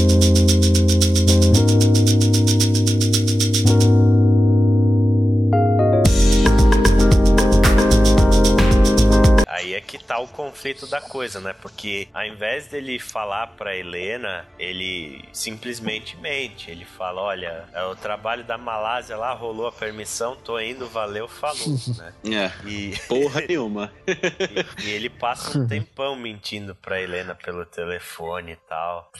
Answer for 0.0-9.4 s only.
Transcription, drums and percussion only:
0.09 shaker soft
0.22 shaker medium
0.36 shaker medium
0.49 shaker medium
0.63 shaker soft
0.75 shaker medium
0.89 shaker soft
1.02 shaker medium
1.15 shaker medium
1.28 shaker medium
1.42 shaker medium
1.55 shaker medium
1.68 shaker medium
1.81 shaker medium
1.95 shaker soft
2.07 shaker medium
2.21 shaker medium
2.34 shaker medium
2.48 shaker medium
2.60 shaker medium
2.74 shaker soft
2.87 shaker medium
3.01 shaker soft
3.14 shaker loud
3.28 shaker soft
3.40 shaker medium
3.54 shaker medium
3.67 shaker medium
3.80 shaker medium
6.06 kick loud
6.06 crash medium
6.06 shaker medium
6.20 shaker soft
6.32 shaker medium
6.46 cross-stick loud
6.46 shaker medium
6.59 kick medium
6.59 shaker medium
6.72 cross-stick loud
6.72 shaker medium
6.85 cross-stick loud
6.85 shaker medium
6.99 shaker soft
7.12 kick loud
7.12 shaker medium
7.26 shaker soft
7.38 cross-stick loud
7.38 shaker loud
7.52 shaker medium
7.65 kick medium
7.65 clap medium
7.65 shaker medium
7.78 cross-stick medium
7.78 shaker medium
7.91 shaker medium
8.05 shaker medium
8.18 kick loud
8.18 shaker medium
8.32 shaker soft
8.45 shaker medium
8.58 cross-stick loud
8.58 snare medium
8.58 shaker medium
8.71 kick loud
8.71 shaker medium
8.85 shaker medium
8.98 shaker medium
9.12 shaker soft
9.24 kick loud
9.24 shaker medium
9.38 cross-stick medium
9.38 shaker medium

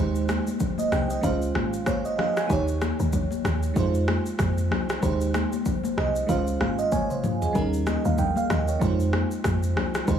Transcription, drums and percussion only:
0.15 shaker medium
0.29 cross-stick loud
0.29 high conga medium
0.29 shaker soft
0.47 high conga medium
0.47 shaker medium
0.60 kick medium
0.60 low conga medium
0.60 shaker medium
0.78 high conga medium
0.78 shaker medium
0.92 cross-stick medium
0.92 high conga medium
0.92 low conga medium
0.92 shaker soft
1.10 shaker medium
1.23 kick loud
1.23 shaker medium
1.42 shaker soft
1.55 cross-stick medium
1.55 high conga medium
1.73 shaker medium
1.86 kick loud
1.86 cross-stick medium
1.86 high conga medium
1.86 shaker medium
2.05 shaker soft
2.18 cross-stick medium
2.18 high conga medium
2.18 low conga medium
2.37 cross-stick medium
2.37 shaker soft
2.50 kick loud
2.50 shaker medium
2.68 shaker soft
2.82 cross-stick loud
2.82 high conga medium
2.82 shaker medium
3.00 high conga medium
3.00 shaker medium
3.13 kick medium
3.13 low conga medium
3.13 shaker medium
3.31 high conga medium
3.31 shaker medium
3.44 cross-stick loud
3.44 high conga medium
3.44 low conga medium
3.44 shaker soft
3.63 shaker medium
3.76 kick loud
3.76 shaker medium
3.95 shaker medium
4.08 cross-stick loud
4.08 high conga medium
4.26 shaker medium
4.39 kick loud
4.39 cross-stick medium
4.39 high conga medium
4.39 shaker medium
4.58 shaker medium
4.71 cross-stick medium
4.71 high conga medium
4.71 low conga medium
4.89 cross-stick loud
4.89 shaker soft
5.03 kick loud
5.03 shaker medium
5.21 shaker medium
5.34 cross-stick loud
5.34 high conga medium
5.34 shaker medium
5.53 high conga medium
5.53 shaker medium
5.66 kick medium
5.66 low conga medium
5.66 shaker medium
5.83 high conga medium
5.83 shaker medium
5.97 cross-stick loud
5.97 high conga medium
5.97 low conga medium
6.16 shaker medium
6.29 kick loud
6.29 shaker medium
6.47 shaker soft
6.61 cross-stick medium
6.61 high conga medium
6.79 shaker medium
6.92 kick loud
6.92 high tom medium
6.92 high conga medium
6.92 shaker medium
7.10 mid tom medium
7.10 shaker soft
7.24 mid tom medium
7.24 high conga medium
7.24 low conga medium
7.24 shaker medium
7.42 floor tom medium
7.42 shaker soft
7.55 kick loud
7.55 shaker medium
7.73 shaker soft
7.87 cross-stick loud
7.87 high conga medium
7.87 shaker medium
8.05 high conga medium
8.05 shaker medium
8.18 kick medium
8.18 low conga medium
8.18 shaker medium
8.36 high conga medium
8.36 shaker medium
8.50 cross-stick loud
8.50 high conga medium
8.50 low conga medium
8.50 shaker soft
8.68 shaker medium
8.81 kick loud
8.81 shaker medium
9.00 shaker soft
9.13 cross-stick medium
9.13 high conga medium
9.31 shaker medium
9.44 kick loud
9.44 cross-stick medium
9.44 high conga medium
9.44 shaker medium
9.63 shaker medium
9.76 cross-stick medium
9.76 high conga medium
9.76 low conga medium
9.95 cross-stick medium
9.95 shaker soft
10.08 kick loud
10.08 shaker medium

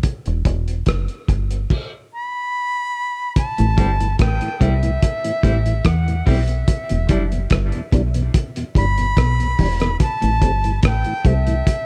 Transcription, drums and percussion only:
0.03 kick loud
0.03 closed hi-hat medium
0.26 closed hi-hat soft
0.45 kick loud
0.45 closed hi-hat medium
0.68 closed hi-hat soft
0.86 kick loud
0.86 cross-stick loud
0.86 closed hi-hat medium
1.08 closed hi-hat soft
1.28 kick medium
1.28 closed hi-hat medium
1.51 closed hi-hat medium
1.70 kick loud
1.70 crash medium
3.36 kick loud
3.36 closed hi-hat medium
3.58 closed hi-hat medium
3.78 kick loud
3.78 closed hi-hat medium
4.00 closed hi-hat soft
4.19 kick loud
4.19 cross-stick loud
4.19 closed hi-hat medium
4.41 closed hi-hat soft
4.61 kick medium
4.61 closed hi-hat medium
4.83 closed hi-hat medium
5.02 kick loud
5.02 closed hi-hat loud
5.24 closed hi-hat medium
5.43 kick medium
5.43 closed hi-hat medium
5.66 closed hi-hat medium
5.85 kick loud
5.85 cross-stick loud
5.85 closed hi-hat medium
6.08 closed hi-hat soft
6.27 kick medium
6.27 open hi-hat medium
6.48 closed hi-hat medium
6.68 kick loud
6.68 closed hi-hat loud
6.89 closed hi-hat medium
7.09 kick loud
7.09 closed hi-hat medium
7.32 closed hi-hat soft
7.50 kick loud
7.50 cross-stick loud
7.50 closed hi-hat medium
7.72 closed hi-hat soft
7.92 kick medium
7.92 closed hi-hat medium
8.14 closed hi-hat medium
8.34 kick loud
8.34 closed hi-hat loud
8.56 closed hi-hat medium
8.75 kick medium
8.75 closed hi-hat medium
8.98 closed hi-hat medium
9.17 kick loud
9.17 cross-stick loud
9.17 closed hi-hat medium
9.40 closed hi-hat soft
9.59 kick medium
9.59 open hi-hat medium
9.80 cross-stick medium
9.80 closed hi-hat medium
10.00 kick loud
10.00 closed hi-hat medium
10.22 closed hi-hat medium
10.42 kick loud
10.42 closed hi-hat medium
10.64 closed hi-hat soft
10.83 kick loud
10.83 cross-stick loud
10.83 closed hi-hat medium
11.04 closed hi-hat soft
11.25 kick loud
11.25 closed hi-hat medium
11.47 closed hi-hat medium
11.67 kick loud
11.67 closed hi-hat loud

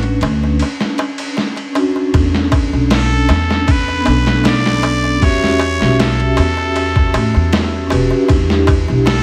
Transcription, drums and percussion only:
0.03 ride soft
0.21 ride medium
0.21 darbuka tek medium
0.44 darbuka tek soft
0.59 ride medium
0.59 darbuka tek medium
0.81 snare soft
0.81 darbuka tek soft
0.98 ride medium
0.98 darbuka tek medium
1.18 ride medium
1.18 darbuka tek soft
1.37 snare soft
1.37 darbuka tek soft
1.56 ride medium
1.56 darbuka tek soft
1.75 ride medium
1.75 darbuka tek medium
1.96 darbuka tek soft
2.14 kick loud
2.14 ride medium
2.14 darbuka tek medium
2.35 snare medium
2.52 kick loud
2.52 ride medium
2.52 darbuka tek medium
2.73 darbuka tek soft
2.90 snare loud
2.90 open hi-hat medium
2.90 darbuka tek medium
3.29 snare soft
3.29 ride medium
3.29 darbuka tek medium
3.50 snare soft
3.50 darbuka tek soft
3.68 kick loud
3.68 ride medium
3.68 darbuka tek medium
3.88 darbuka tek soft
4.06 ride medium
4.06 darbuka tek medium
4.27 snare medium
4.27 darbuka tek soft
4.44 snare loud
4.44 ride medium
4.44 darbuka tek medium
4.66 snare medium
4.83 ride medium
4.83 darbuka tek medium
5.04 darbuka tek soft
5.22 kick loud
5.22 ride medium
5.22 darbuka tek soft
5.44 snare soft
5.59 ride medium
5.59 darbuka tek medium
5.80 snare medium
5.80 darbuka tek soft
5.99 snare loud
5.99 ride medium
5.99 darbuka tek medium
6.20 ride soft
6.37 ride medium
6.37 darbuka tek loud
6.57 darbuka tek soft
6.76 ride medium
6.76 darbuka tek medium
6.96 kick loud
6.96 darbuka tek soft
7.14 ride medium
7.14 darbuka tek loud
7.34 darbuka tek soft
7.53 snare loud
7.53 ride medium
7.53 darbuka tek medium
7.90 ride medium
7.90 darbuka tek medium
8.11 darbuka tek soft
8.28 kick loud
8.28 ride medium
8.28 darbuka tek medium
8.50 snare medium
8.67 kick loud
8.67 ride medium
8.67 darbuka tek medium
8.88 darbuka tek soft
9.06 snare loud
9.06 open hi-hat medium
9.06 darbuka tek medium

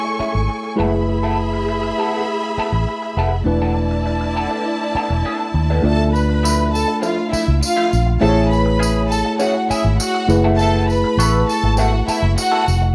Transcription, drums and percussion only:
6.16 tambourine soft
6.45 tambourine medium
6.75 tambourine medium
7.03 tambourine soft
7.33 tambourine soft
7.63 tambourine medium
7.93 tambourine soft
8.53 tambourine soft
8.83 tambourine medium
9.12 tambourine soft
9.40 tambourine soft
9.71 tambourine soft
10.00 tambourine medium
10.29 tambourine soft
10.59 tambourine soft
10.90 tambourine soft
11.20 tambourine medium
11.49 tambourine soft
11.77 tambourine soft
12.08 tambourine soft
12.38 tambourine medium
12.68 tambourine soft

